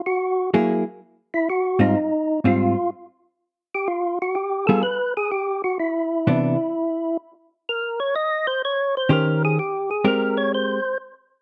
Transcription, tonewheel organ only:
0.06 F#4
1.34 E4
1.50 F#4
1.81 D#4
2.47 F4
3.75 G4
3.88 F4
4.22 F#4
4.35 G4
4.67 A4
4.83 B4
5.17 G#4
5.31 G4
5.64 F#4
5.80 E4
7.69 A#4
8.00 C#5
8.16 D#5
8.47 C5
8.65 C#5
8.97 C5
9.12 A#4
9.45 G#4
9.59 G4
9.91 G#4
10.07 A#4
10.37 C#5
10.54 C5

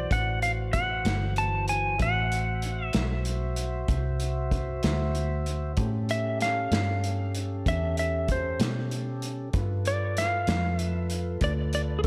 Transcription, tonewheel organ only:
Already playing: E3 F#4 C5
1.98 F#4 C5 E5
5.77 C#4 G4 A4
9.55 F4 A4 B4

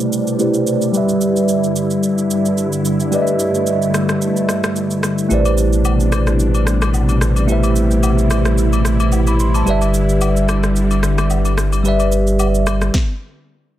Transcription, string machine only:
Already playing: B2 C3 G3 D4
0.94 G2 D3 E4
3.12 A3
5.31 B2 C3 G3 D4
7.49 E4
9.67 D3 G3

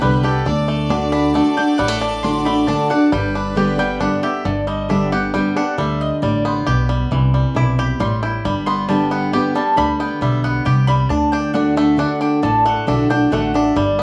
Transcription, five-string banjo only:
Already playing: D4 G4
0.02 G3
0.24 G4
0.46 D4
0.68 A3
0.90 D4
1.12 D4
1.35 A3
1.58 D4
1.79 G3
1.88 A3
2.02 D4
2.24 D4
2.46 A3
2.68 D4
2.91 D4
3.12 G3
3.35 D4
3.57 G4
3.79 G3
4.01 D4
4.23 G4
4.45 D3
4.67 G3
4.90 D4
5.12 G4
5.34 G3
5.57 D4
5.78 G3
6.23 G3
6.45 B3
6.67 G4
6.89 G3
7.12 E3
7.34 G3
7.56 E4
7.79 G4
8.00 G3
8.23 E4
8.45 G3
8.67 B3
8.89 G3
9.11 B3
9.33 G4
9.56 G3
9.78 G3
10.00 B3
10.22 G3
10.44 B3
10.66 G4
10.88 G3
11.10 D4
11.33 D4
11.55 D4
11.77 A3
11.99 D4
12.21 D4
12.43 D3
12.66 A3
12.88 D4
13.11 D4
13.33 A3
13.55 D4
13.76 G3
13.99 B3

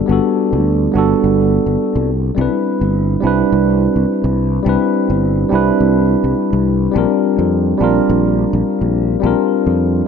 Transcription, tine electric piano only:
Already playing: G3 B3 D4 F#4 A4
0.06 G3 B3 D4
0.11 F#4 A4
0.92 G3 B3 D4
0.97 F#4 A4
2.35 G3 C4 D4
2.40 E4 B4
3.20 G3 C4 D4
3.25 E4 B4
4.63 G3 C4 D4
4.68 E4 B4
5.49 G3 C4 D4
5.54 E4 B4
6.92 G3 C4 D4
6.96 F4 A#4
7.77 G3 C4 D4
7.82 F4 A#4
9.20 G3 C4 D4
9.25 F4 A#4

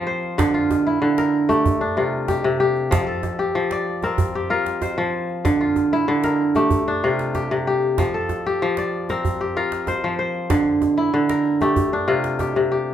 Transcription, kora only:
Already playing: F3 C4 F4 G4 A#4
0.07 C5
0.38 D3
0.54 F4
0.87 E4
1.02 D3
1.18 A#4
1.49 A3 G4
1.81 D4
1.97 C3 F4
2.28 G4
2.44 C3
2.60 G4
2.91 F3
3.07 A4
3.39 G4
3.55 F3
3.72 D5
4.04 C4 A#4
4.35 G4
4.50 F4 A#4
4.82 C5
4.98 F3
5.45 D3
5.61 F4
5.93 E4
6.08 D3
6.24 A#4
6.56 A3 G4
6.88 D4
7.04 C3 F4
7.35 G4
7.51 C3
7.67 G4
7.99 F3
8.14 A4
8.46 G4
8.62 F3
8.79 D5
9.10 C4 A#4
9.41 G4
9.57 F4 A#4
9.88 C5
10.04 F3
10.19 C5
10.50 D3
10.98 E4
11.14 D3
11.30 A#4
11.62 A3 G4
11.93 D4
12.08 C3 F4
12.40 G4
12.56 C3
12.72 G4

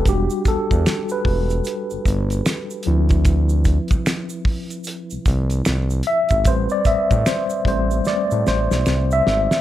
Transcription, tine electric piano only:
0.07 G3 D4 F#4 G4
0.48 A4
1.12 B4
2.86 F3 C4 E4
6.07 E5
6.47 G3 C4 B4 C5
6.72 D5
6.86 E5
7.27 C5
7.67 G3 A3 C4 C5
8.07 D5
8.48 C5
9.13 E5

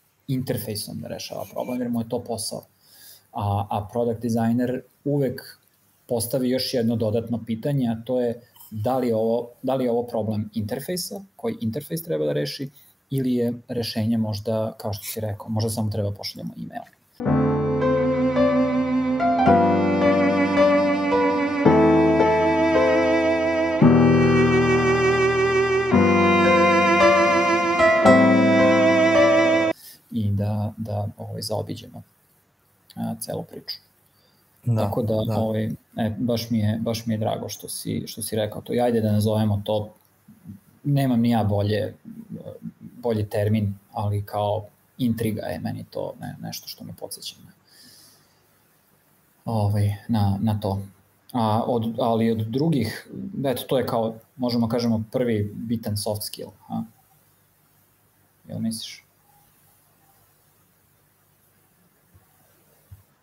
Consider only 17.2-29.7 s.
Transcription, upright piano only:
17.25 F2 D3 A3
17.81 C5
18.36 D5
19.20 F5
19.39 G5
19.46 G2 F3 B3 B4 F5
20.01 D5
20.57 D5
21.12 B4
21.65 F2 E3 A3 E4 A4
22.20 A4
22.75 A4 C5
23.82 E2 B2 E3
25.92 G2 F3 B3
26.45 C5
27.00 D5
27.79 E5
28.05 A2 G3 C4 C5 E5
28.59 C5
29.15 D5

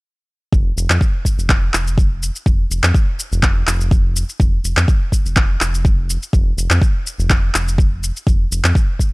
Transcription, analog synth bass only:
0.52 F1
0.77 F1
0.89 F2
1.38 F1
1.73 F1
2.46 F1
2.70 F1
2.83 F2
3.32 F1
3.67 F1
4.40 F1
4.64 F1
4.76 F2
5.25 F1
5.61 F1
6.33 F1
6.57 F1
6.70 F2
7.18 F1
7.54 F1
8.27 F1
8.51 F1
8.64 F2

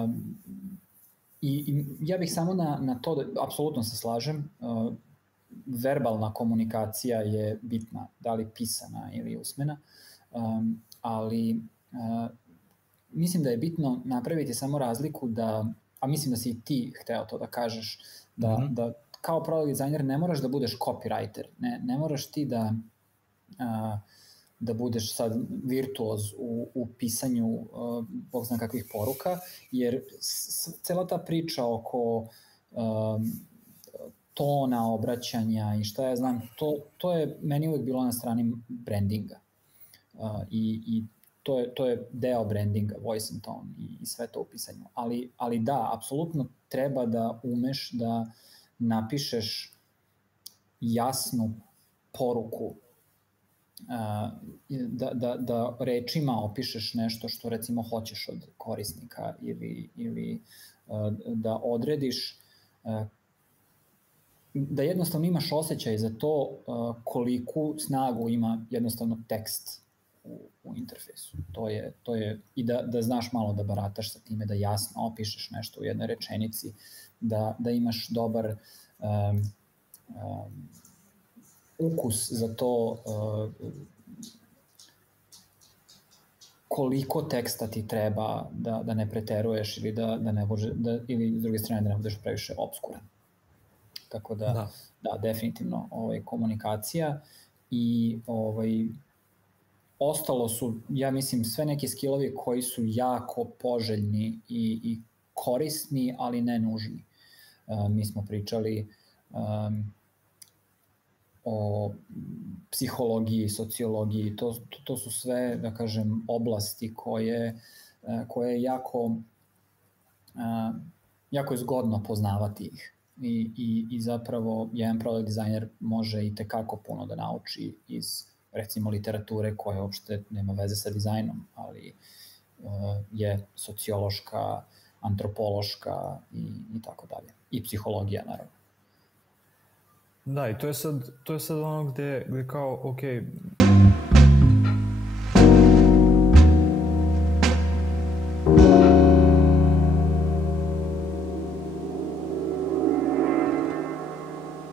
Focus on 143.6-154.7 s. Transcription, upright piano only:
145.35 F#3 A#3 B3
145.40 D#4
148.46 D#2
148.53 D#3
148.58 F#3
148.65 C#4
148.71 F4

